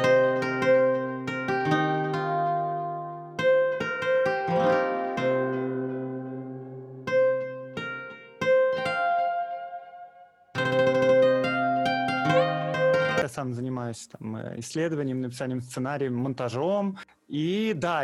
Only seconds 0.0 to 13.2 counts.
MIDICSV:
0, 0, Header, 1, 2, 480
1, 0, Start_track
1, 0, Tempo, 863309
1, 1888, Time_signature, 4, 2, 24, 8
1, 2380, Tempo, 933126
1, 3820, Tempo, 882353
1, 4780, Tempo, 852273
1, 7243, End_track
2, 0, Start_track
2, 0, Title_t, "Guzheng"
2, 0, Program_c, 0, 107
2, 0, Note_on_c, 0, 48, 54
2, 0, Note_on_c, 0, 51, 57
2, 0, Note_on_c, 0, 63, 83
2, 0, Note_on_c, 0, 65, 69
2, 0, Note_on_c, 0, 67, 75
2, 0, Note_on_c, 0, 75, 86
2, 20, Note_on_c, 0, 72, 103
2, 233, Note_on_c, 0, 70, 94
2, 253, Note_off_c, 0, 67, 0
2, 342, Note_off_c, 0, 72, 0
2, 344, Note_on_c, 0, 72, 91
2, 448, Note_off_c, 0, 51, 0
2, 565, Note_off_c, 0, 63, 0
2, 695, Note_off_c, 0, 65, 0
2, 706, Note_off_c, 0, 70, 0
2, 709, Note_on_c, 0, 70, 89
2, 824, Note_on_c, 0, 67, 75
2, 918, Note_on_c, 0, 51, 50
2, 928, Note_off_c, 0, 48, 0
2, 947, Note_off_c, 0, 75, 0
2, 951, Note_on_c, 0, 63, 84
2, 1187, Note_on_c, 0, 65, 64
2, 1444, Note_off_c, 0, 72, 0
2, 1883, Note_on_c, 0, 72, 87
2, 1890, Note_off_c, 0, 70, 0
2, 2115, Note_on_c, 0, 70, 81
2, 2132, Note_off_c, 0, 67, 0
2, 2232, Note_off_c, 0, 72, 0
2, 2234, Note_on_c, 0, 72, 69
2, 2366, Note_on_c, 0, 67, 73
2, 2372, Note_off_c, 0, 51, 0
2, 2452, Note_off_c, 0, 63, 0
2, 2480, Note_on_c, 0, 53, 34
2, 2495, Note_on_c, 0, 55, 38
2, 2523, Note_on_c, 0, 58, 38
2, 2542, Note_on_c, 0, 60, 38
2, 2561, Note_on_c, 0, 63, 42
2, 2575, Note_off_c, 0, 65, 0
2, 2577, Note_on_c, 0, 65, 44
2, 2590, Note_off_c, 0, 67, 0
2, 2592, Note_off_c, 0, 53, 0
2, 2592, Note_on_c, 0, 67, 52
2, 2604, Note_off_c, 0, 70, 0
2, 2606, Note_on_c, 0, 70, 66
2, 2608, Note_off_c, 0, 55, 0
2, 2836, Note_off_c, 0, 72, 0
2, 2838, Note_on_c, 0, 72, 71
2, 2841, Note_on_c, 0, 48, 43
2, 3699, Note_off_c, 0, 70, 0
2, 3802, Note_off_c, 0, 67, 0
2, 3814, Note_off_c, 0, 72, 0
2, 3816, Note_on_c, 0, 72, 70
2, 3879, Note_off_c, 0, 65, 0
2, 3963, Note_off_c, 0, 63, 0
2, 4100, Note_off_c, 0, 60, 0
2, 4195, Note_on_c, 0, 70, 66
2, 4200, Note_off_c, 0, 58, 0
2, 4296, Note_off_c, 0, 48, 0
2, 4544, Note_off_c, 0, 72, 0
2, 4546, Note_on_c, 0, 72, 82
2, 4714, Note_on_c, 0, 84, 42
2, 4737, Note_on_c, 0, 82, 38
2, 4744, Note_on_c, 0, 79, 47
2, 4785, Note_on_c, 0, 77, 98
2, 5370, Note_off_c, 0, 70, 0
2, 5447, Note_off_c, 0, 84, 0
2, 5525, Note_off_c, 0, 82, 0
2, 5617, Note_off_c, 0, 79, 0
2, 5652, Note_off_c, 0, 72, 0
2, 5723, Note_off_c, 0, 77, 0
2, 5740, Note_on_c, 0, 48, 56
2, 5757, Note_on_c, 0, 72, 91
2, 5795, Note_off_c, 0, 72, 0
2, 5797, Note_on_c, 0, 72, 70
2, 5834, Note_off_c, 0, 72, 0
2, 5836, Note_on_c, 0, 72, 69
2, 5872, Note_off_c, 0, 72, 0
2, 5874, Note_on_c, 0, 72, 68
2, 5916, Note_off_c, 0, 72, 0
2, 5918, Note_on_c, 0, 72, 76
2, 5960, Note_off_c, 0, 72, 0
2, 5962, Note_on_c, 0, 72, 66
2, 6003, Note_off_c, 0, 72, 0
2, 6005, Note_on_c, 0, 72, 84
2, 6043, Note_off_c, 0, 72, 0
2, 6045, Note_on_c, 0, 72, 68
2, 6119, Note_on_c, 0, 75, 75
2, 6240, Note_on_c, 0, 77, 93
2, 6475, Note_on_c, 0, 79, 99
2, 6600, Note_off_c, 0, 77, 0
2, 6603, Note_on_c, 0, 77, 92
2, 6697, Note_on_c, 0, 51, 58
2, 6707, Note_off_c, 0, 48, 0
2, 6720, Note_off_c, 0, 75, 0
2, 6722, Note_on_c, 0, 75, 96
2, 6971, Note_off_c, 0, 72, 0
2, 6973, Note_on_c, 0, 72, 81
2, 7084, Note_on_c, 0, 70, 83
2, 7090, Note_on_c, 0, 84, 40
2, 7118, Note_on_c, 0, 82, 43
2, 7128, Note_off_c, 0, 79, 0
2, 7130, Note_on_c, 0, 79, 50
2, 7143, Note_off_c, 0, 77, 0
2, 7146, Note_on_c, 0, 77, 50
2, 7166, Note_off_c, 0, 75, 0
2, 7168, Note_on_c, 0, 75, 58
2, 7178, Note_off_c, 0, 72, 0
2, 7181, Note_on_c, 0, 72, 59
2, 7216, Note_off_c, 0, 70, 0
2, 7218, Note_on_c, 0, 70, 105
2, 7243, Note_off_c, 0, 51, 0
2, 7243, Note_off_c, 0, 70, 0
2, 7243, Note_off_c, 0, 72, 0
2, 7243, Note_off_c, 0, 75, 0
2, 7243, Note_off_c, 0, 77, 0
2, 7243, Note_off_c, 0, 79, 0
2, 7243, Note_off_c, 0, 82, 0
2, 7243, Note_off_c, 0, 84, 0
2, 7243, End_track
0, 0, End_of_file